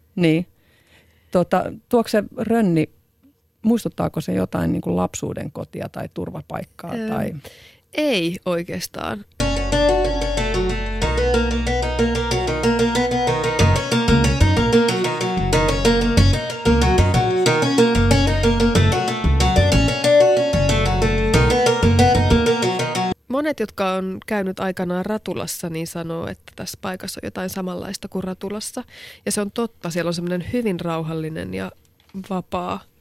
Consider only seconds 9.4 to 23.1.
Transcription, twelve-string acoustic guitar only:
9.40 9.55 C#4 loud
9.56 9.71 C#4 medium
9.72 9.87 D4 medium
9.88 10.03 F#4 medium
10.04 10.19 C#4 medium
10.21 10.36 C#4 medium
10.37 10.52 A3 medium
10.54 10.68 F#3 medium
10.69 11.00 A3 medium
11.02 11.16 D#3 medium
11.17 11.32 B3 medium
11.34 11.49 A#3 medium
11.51 11.65 A#3 medium
11.67 11.81 B3 medium
11.82 11.97 D#4 medium
11.99 12.13 A#3 medium
12.15 12.29 A#3 medium
12.31 12.46 F#3 loud
12.47 12.62 D#3 medium
12.63 12.78 A#3 medium
12.79 12.94 A#3 medium
12.95 13.04 B3 medium
13.11 13.26 B3 medium
13.27 13.42 D#3 medium
13.44 13.58 D#3 medium
13.59 13.74 D#3 loud
13.76 13.90 C#4 medium
13.92 14.06 A#3 loud
14.08 14.23 A#3 medium
14.24 14.39 C#4 loud
14.41 14.55 D#4 medium
14.57 14.71 A#3 medium
14.73 14.87 A#3 medium
14.88 15.03 F#3 loud
15.04 15.19 D#3 medium
15.21 15.52 F#3 medium
15.53 15.68 D#3 loud
15.68 15.84 C#4 medium
15.85 16.00 A#3 loud
16.01 16.16 A#3 medium
16.17 16.32 C#4 loud
16.33 16.48 D#4 medium
16.50 16.64 A#3 medium
16.65 16.80 A#3 medium
16.81 16.97 F#3 medium
16.98 17.13 D#3 medium
17.14 17.45 F#3 medium
17.46 17.61 D#3 loud
17.62 17.77 C#4 medium
17.78 17.93 A#3 medium
17.95 18.10 A#3 medium
18.11 18.26 C#4 loud
18.27 18.42 D#4 medium
18.43 18.58 A#3 medium
18.60 18.74 A#3 medium
18.75 18.90 A3 loud
18.92 19.07 F#3 medium
19.08 19.39 A3 medium
19.40 19.55 F#3 loud
19.56 19.71 D4 medium
19.72 19.87 C#4 loud
19.88 20.03 C#4 medium
20.04 20.19 D4 loud
20.20 20.35 F#4 medium
20.37 20.52 C#4 medium
20.53 20.68 C#4 medium
20.69 20.84 A3 loud
20.86 21.00 F#3 medium
21.02 21.32 A3 medium
21.34 21.48 D#3 loud
21.50 21.65 B3 medium
21.66 21.81 A#3 loud
21.83 21.97 A#3 medium
21.99 22.13 B3 loud
22.15 22.29 D#4 medium
22.30 22.45 A#3 medium
22.46 22.61 A#3 medium
22.62 22.77 F#3 loud
22.79 22.94 D#3 medium
22.95 23.12 F#3 medium

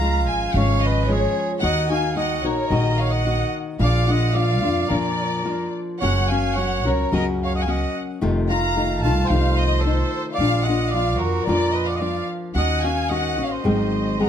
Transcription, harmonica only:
0.00 0.33 F5 medium
0.33 0.61 F5 medium
0.59 0.89 C#5 medium
0.87 1.14 B4 medium
1.13 1.52 G#4 medium
1.64 1.90 D#5 medium
1.92 2.15 F5 medium
2.17 2.48 D#5 medium
2.46 2.73 A#4 medium
2.73 3.03 A#4 medium
3.02 3.14 C#5 medium
3.12 3.54 D#5 medium
3.84 4.13 D5 medium
4.12 4.37 D#5 medium
4.35 4.91 D5 medium
4.90 5.75 A#4 medium
6.00 6.32 C#5 medium
6.31 6.58 F5 medium
6.57 6.89 C#5 medium
6.87 7.13 A#4 medium
7.14 7.26 A#4 medium
7.44 7.55 C#5 medium
7.55 7.63 D#5 medium
7.61 7.72 F5 medium
7.71 7.97 D#5 medium
8.49 9.00 F5 medium
9.03 9.28 F5 medium
9.26 9.56 C5 medium
9.56 9.83 C5 medium
9.81 10.25 A4 medium
10.35 10.66 D5 medium
10.64 10.93 D#5 medium
10.92 11.21 D5 medium
11.20 11.46 F#4 medium
11.45 11.76 A#4 medium
11.75 11.90 B4 medium
11.88 11.97 D5 medium
11.96 12.02 D#5 medium
12.00 12.29 D5 medium
12.58 12.86 D#5 medium
12.85 13.13 F5 medium
13.11 13.46 D#5 medium
13.44 13.53 C#5 soft
13.52 14.21 C5 medium
14.21 14.28 F#5 medium

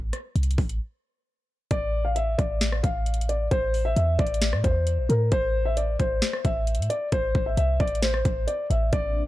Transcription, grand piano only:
1.71 2.03 D5 loud
2.05 2.14 F5 medium
2.16 2.34 E5 medium
2.38 2.81 D5 medium
2.83 3.26 F5 medium
3.29 3.47 D5 medium
3.51 3.83 C5 loud
3.85 3.94 E5 medium
3.97 4.15 E5 medium
4.19 4.61 D5 medium
4.64 5.06 C5 medium
5.10 5.28 A#4 medium
5.32 5.64 C5 loud
5.65 5.75 E5 medium
5.77 5.95 D5 medium
5.99 6.42 C5 medium
6.45 6.87 E5 medium
6.90 7.08 D5 medium
7.13 7.44 C5 loud
7.46 7.55 E5 medium
7.57 7.76 E5 medium
7.80 7.98 D5 medium
8.02 8.45 C5 medium
8.47 8.66 D5 medium
8.70 8.88 E5 medium
8.93 9.25 D5 loud

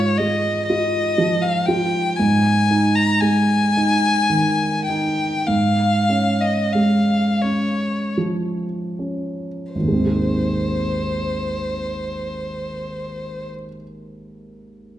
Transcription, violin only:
0.00 0.19 C#5 soft
0.17 0.66 D#5 medium
0.66 1.44 D#5 medium
1.42 1.67 F5 soft
1.66 2.18 G5 medium
2.16 2.97 G#5 medium
2.95 3.22 A#5 soft
3.20 4.86 G#5 medium
4.86 5.48 G5 soft
5.46 6.43 F5 medium
6.41 6.74 D#5 soft
6.73 7.43 F5 soft
7.42 8.16 C#5 soft
9.72 13.47 C5 soft

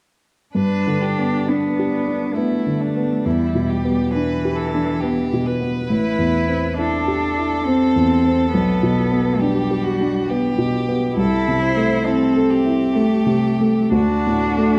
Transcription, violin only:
0.55 1.03 B4 soft
1.02 1.48 G4 soft
1.47 2.36 D4 soft
2.34 2.82 E4 soft
2.80 3.27 D4 soft
3.25 3.71 E4 soft
3.69 4.12 G4 soft
4.13 4.57 B4 soft
4.56 5.02 A4 soft
5.00 5.48 G4 soft
5.46 6.79 B4 soft
6.78 9.41 A4 soft
9.40 9.85 G4 soft
9.84 10.31 F#4 soft
10.29 11.18 G4 soft
11.19 11.62 A4 soft
11.63 12.08 C5 soft
12.06 12.53 A4 soft
12.51 13.94 G4 soft
13.95 14.79 F#4 soft

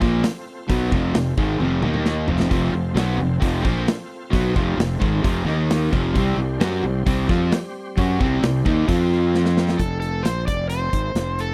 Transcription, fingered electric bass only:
0.01 0.22 A#1 medium
0.69 0.90 B1 medium
0.92 1.13 F1 loud
1.16 1.37 F1 medium
1.37 1.59 G#1 medium
1.61 1.82 F1 medium
1.82 2.25 D#2 medium
2.29 2.50 F1 medium
2.51 2.72 F1 medium
2.73 2.94 F1 medium
2.95 3.17 B1 loud
3.18 3.40 F1 medium
3.42 3.63 F1 medium
3.64 3.86 A#1 medium
4.33 4.54 B1 medium
4.56 4.77 F1 loud
4.77 4.99 F1 medium
5.01 5.23 G#1 medium
5.24 5.45 F1 medium
5.45 5.88 D#2 medium
5.93 6.14 F1 medium
6.15 6.36 C2 medium
6.37 6.59 C2 medium
6.60 6.81 F#2 loud
6.83 7.05 C2 medium
7.06 7.27 C2 medium
7.29 7.50 F2 medium
7.97 8.18 F#2 medium
8.21 8.41 C2 medium
8.43 8.64 C2 medium
8.66 8.87 D#2 medium
8.88 9.75 F2 medium
9.79 10.22 F1 medium
10.25 10.46 A#1 medium
10.48 10.90 F1 medium
10.93 11.14 G#1 medium
11.15 11.54 F1 medium

